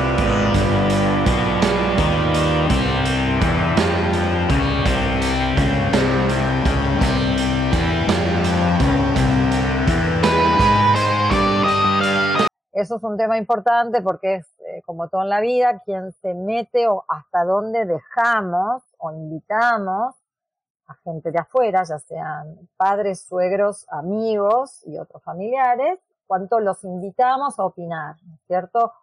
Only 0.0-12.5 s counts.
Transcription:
Already playing: C2 G2 B2 C3 D3 B3 C4 F4 B4 D5
0.18 G#1 G#2 G#3 B3, kick, closed hi-hat
0.54 G1 G2 G3, kick, closed hi-hat
0.83 G2
0.90 closed hi-hat
1.25 B1 B2 B3, kick, closed hi-hat
1.62 snare, closed hi-hat
1.98 D#2 D#3 D#4, kick, closed hi-hat
2.06 G3
2.34 closed hi-hat
2.64 G3
2.69 C2 C3 C4 G5, kick, closed hi-hat
3.05 closed hi-hat
3.26 G2
3.41 E2 E3 E4, kick, closed hi-hat
3.77 F2 F3 F4, snare, closed hi-hat
4.13 closed hi-hat
4.49 C#2 C#3 G3 C#4, kick, closed hi-hat
4.85 C2 C3 C4, kick, closed hi-hat
5.10 G3
5.22 closed hi-hat
5.56 C#2 C#3 C#4, kick, closed hi-hat
5.70 G2
5.92 C2 C3 C4, snare, closed hi-hat
6.29 closed hi-hat
6.64 C#2 C#3 C#4, kick, closed hi-hat
6.94 G3
7.00 C2 C3 C4, kick, closed hi-hat
7.38 closed hi-hat
7.56 G3
7.72 E2 E3 E4, kick, closed hi-hat
8.07 F2 F3 F4, snare, closed hi-hat
8.18 G2
8.44 closed hi-hat
8.80 C#2 C#3 C#4, kick, closed hi-hat
9.16 C2 C3 C4, kick, closed hi-hat
9.40 D3
9.52 closed hi-hat
9.87 E2 E3 E4, kick, closed hi-hat
10.23 B4, snare, closed hi-hat
10.59 G#2 G#3 G#4, kick, closed hi-hat
10.95 C5, closed hi-hat
11.30 G2 D3 G3 G4 D5, kick, closed hi-hat
11.64 G4 D#5
11.68 closed hi-hat
11.84 G2
12.01 D4 F5, closed hi-hat
12.36 G3 D#5, snare, closed hi-hat

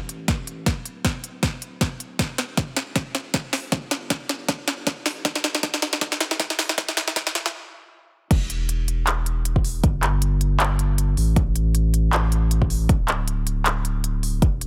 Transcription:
Already playing: A1
0.09 closed hi-hat
0.28 kick, snare, closed hi-hat
0.47 closed hi-hat
0.66 D1, kick, snare, closed hi-hat
0.85 closed hi-hat
1.05 kick, snare, closed hi-hat
1.24 closed hi-hat
1.43 kick, snare, closed hi-hat
1.62 closed hi-hat
1.81 kick, snare, closed hi-hat
2.00 closed hi-hat
2.19 E1, kick, snare, closed hi-hat
2.38 snare, closed hi-hat
2.57 kick, snare, closed hi-hat
2.77 snare, closed hi-hat
2.96 kick, snare, closed hi-hat
3.15 snare, closed hi-hat
3.34 kick, snare, closed hi-hat
3.53 snare, open hi-hat
3.72 G1, kick, snare, closed hi-hat
3.91 snare, closed hi-hat
4.10 kick, snare, closed hi-hat
4.29 snare, closed hi-hat
4.49 kick, snare, closed hi-hat
4.68 snare, closed hi-hat
4.87 kick, snare, closed hi-hat
5.06 A1, snare, open hi-hat
5.25 kick, snare, closed hi-hat
5.36 snare
5.44 snare, closed hi-hat
5.55 snare
5.63 kick, snare, closed hi-hat
5.74 snare
5.82 snare, closed hi-hat
5.93 snare
6.01 kick, snare, closed hi-hat
6.12 snare
6.21 snare, closed hi-hat
6.31 snare
6.40 kick, snare, closed hi-hat
6.50 snare
6.59 snare, open hi-hat
6.69 snare
6.78 D1, kick, snare, closed hi-hat
6.89 snare
6.97 snare, closed hi-hat
7.08 snare
7.16 kick, snare, closed hi-hat
7.27 snare
7.35 snare, closed hi-hat
7.46 snare
8.31 E1, kick, closed hi-hat, crash
8.50 closed hi-hat
8.69 closed hi-hat
8.88 closed hi-hat
9.07 clap, closed hi-hat
9.26 closed hi-hat
9.45 closed hi-hat
9.56 kick
9.64 open hi-hat
9.84 G1, kick, closed hi-hat
10.03 clap, closed hi-hat
10.22 closed hi-hat
10.41 closed hi-hat
10.60 clap, closed hi-hat
10.79 closed hi-hat
10.98 closed hi-hat
11.17 A1, open hi-hat
11.36 kick, closed hi-hat
11.56 closed hi-hat
11.75 closed hi-hat
11.94 closed hi-hat
12.13 clap, closed hi-hat
12.32 closed hi-hat
12.51 closed hi-hat
12.62 kick
12.70 open hi-hat
12.89 D1, kick, closed hi-hat
13.08 clap, closed hi-hat
13.28 closed hi-hat
13.47 closed hi-hat
13.66 clap, closed hi-hat
13.85 closed hi-hat
14.04 closed hi-hat
14.23 open hi-hat
14.42 E1, kick, closed hi-hat
14.61 closed hi-hat

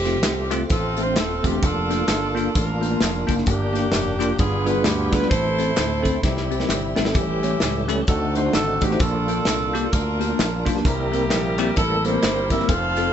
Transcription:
Already playing: F1 A3 C4 F4 G4
0.05 A3 C4 F4, snare, closed hi-hat, tambourine
0.23 C2, snare, clap, closed hi-hat, tambourine
0.51 A3 C4 F4, clap, closed hi-hat, tambourine
0.70 A1 C4 F4 A4, kick, closed hi-hat, tambourine
0.97 A3 C4 F4, closed hi-hat, tambourine
1.01 A3 C5
1.06 C4 D4
1.16 D#1 A4, snare, clap, closed hi-hat, tambourine
1.43 E1 A3 C4 F4 G4, kick, closed hi-hat, tambourine
1.51 A3 C4 D4
1.62 F1 A#3 D4 E4 F4 A4, kick, closed hi-hat, tambourine
1.68 F4
1.90 A#3 D4 F4, snare, closed hi-hat, tambourine
2.08 G1, snare, clap, closed hi-hat, tambourine
2.35 A#3 D4 F4, closed hi-hat, tambourine
2.55 A1 D4 F4 A#4, kick, closed hi-hat, tambourine
2.81 A#3 D4 F4, closed hi-hat, tambourine
2.90 A#3 D4 F4
3.01 F1, snare, clap, closed hi-hat, tambourine
3.27 F#1 A#3 D4 F4, kick, closed hi-hat, tambourine
3.36 A#3 D4 E4, snare
3.46 G1 G2 A#3 D4 G4, kick, closed hi-hat, tambourine
3.73 A#3 D4 G4, snare, closed hi-hat, tambourine
3.92 F1, snare, clap, closed hi-hat, tambourine
4.19 A#3 D4 F4, clap, closed hi-hat, tambourine
4.37 G1 G2 G3 B3 D4 F4 G#4, kick, closed hi-hat, tambourine
4.65 G3 B3 D4 F4 G#4 B4, closed hi-hat, tambourine
4.73 G3 B3 D4 F4 G#4
4.84 D2 G4, snare, clap, closed hi-hat, tambourine
5.11 G3 B3 D4 F4 G#4 B4, kick, closed hi-hat, tambourine
5.20 G3 B3 D4 F4 B4, snare
5.30 A1 A2 A3 C4 E4 A4 C5, kick, closed hi-hat, tambourine
5.58 C4 E4 A4, snare, closed hi-hat, tambourine
5.77 D2, snare, clap, closed hi-hat, tambourine
6.03 C4 E4 A4, kick, closed hi-hat, tambourine
6.22 C2 C3 G3 C4 D#4 E4 G4, kick, snare, tambourine
6.30 E4
6.37 snare
6.51 C4 E4 G4, tambourine
6.60 C4 E4 A#4, snare
6.69 G1, snare, clap, tambourine
6.96 G#1 C4 E4 A4, snare, tambourine
7.05 C4 E4 A4, snare
7.14 A1 A2 E3 G3 A3 A#3 C#4 E4 G4, kick, closed hi-hat, tambourine
7.20 C#4
7.43 A3 C#4 E4 G4 C#5, snare, closed hi-hat, tambourine
7.60 C#2, snare, clap, closed hi-hat, tambourine
7.88 A3 C#4 E4 G4 A4, clap, closed hi-hat, tambourine
8.07 D2 D3 A3 C4 D4 D#4 F#4 A4, kick, closed hi-hat, tambourine
8.35 A3 D4 D#4 F#4 C5, closed hi-hat, tambourine
8.45 A3 D4 D#4 F#4 D5
8.53 G#1 A4, snare, clap, closed hi-hat, tambourine
8.81 A1 A3 D4 D#4 F#4 G4 C5, kick, closed hi-hat, tambourine
8.91 A3 D4 D#4 F#4 C5, snare
8.99 A#1 A#2 A#3 D4 F4 A4, kick, closed hi-hat, tambourine
9.28 A#3 D4 F4, closed hi-hat, tambourine
9.45 C2, snare, clap, closed hi-hat, tambourine
9.73 A#3 D4 G4, closed hi-hat, tambourine
9.92 D2 D4 F4 A#4, kick, closed hi-hat, tambourine
10.19 A#3 D4 G4, closed hi-hat, tambourine
10.29 A#3 D4 F4
10.39 A#1, snare, clap, closed hi-hat, tambourine
10.65 B1 A#3 D4 F4, kick, closed hi-hat, tambourine
10.75 A#3 D4 G4, snare
10.84 C2 C3 G3 A#3 C4 E4 G4 A#4, kick, closed hi-hat, tambourine
11.12 G3 A#3 C4 E4 A#4, closed hi-hat, tambourine
11.30 A#1, snare, clap, closed hi-hat, tambourine
11.58 G3 A#3 C4 E4 G4, clap, closed hi-hat, tambourine
11.76 A1 E4 A4, kick, closed hi-hat, tambourine
12.05 G3 A#3 C4 E4 G4 A4 C5, closed hi-hat, tambourine
12.13 G3 A#3 C4 E4 A#4
12.23 G1, snare, clap, closed hi-hat, tambourine
12.50 G3 A#3 C4 E4 A#4 E5, kick, closed hi-hat, tambourine
12.60 G3 A#3 C4 E4 A#4, snare
12.69 F1 C4 F4 A4 C5 F5, kick, closed hi-hat, tambourine
12.96 C4 F4 A4, snare, closed hi-hat, tambourine

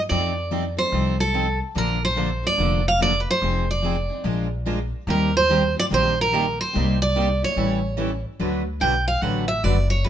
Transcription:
0.09 F2 F3 C4 D#4 A4 D5
0.51 F3 C4 D#4 A4
0.77 C4 D#4 A4 C5
0.92 C2 F3 C4 D#4 A4
1.20 A4
1.33 F3 C4 D#4 A4
1.75 A#1 D3 F3 A#3 D4 A4 A#4
2.05 C5
2.16 D3 F3 A#3 D4 A4
2.43 A#3 D4 A4 D5
2.57 F1 D3 F3 A#3 D4 A4
2.88 F5
2.99 D3 F3 A#3 D4 A4 D5
3.20 B4
3.31 C5
3.42 F1 F3 C4 D#4 G#4
3.71 D5
3.82 F3 C4 D#4 G#4
4.09 C4 D#4 G#4
4.24 A#1 F3 G#3 D4 F4 A#4
4.66 F3 G#3 D4 F4 A#4
5.07 D#2 D#3 G3 A#3 C4 D#4 G4 A#4 C5
5.37 C5
5.49 D#3 G3 A#3 C4 D#4 G4 C5
5.75 C4 G4 C5
5.79 D5
5.90 A#1 D#3 G3 A#3 C4 D#4 G4 C5
5.94 C5
6.21 A#4
6.31 D#3 G3 A#3 C4 D#4 G4 C5
6.61 C5
6.73 C2 C3 G3 A#3 D#4 G4
7.02 D5
7.15 C3 G3 A#3 D#4 G4
7.42 A#3 D#4 G4 C#5
7.56 A1 E3 G3 C#4 E4 A4
7.98 E3 G3 C#4 E4 A4
8.39 D2 D3 F#3 A3 D4 F#4 B4
8.80 B1 D3 F#3 A3 D4 F#4 B4 G5
9.08 F5
9.22 A1 D3 F#3 A3 D4 F#4 B4 F#5
9.48 E5
9.64 F#1 D3 F#3 A3 D4 F#4 B4 D5
9.90 C#5
10.04 C#3 G#3 B3 F4 G#4 B4

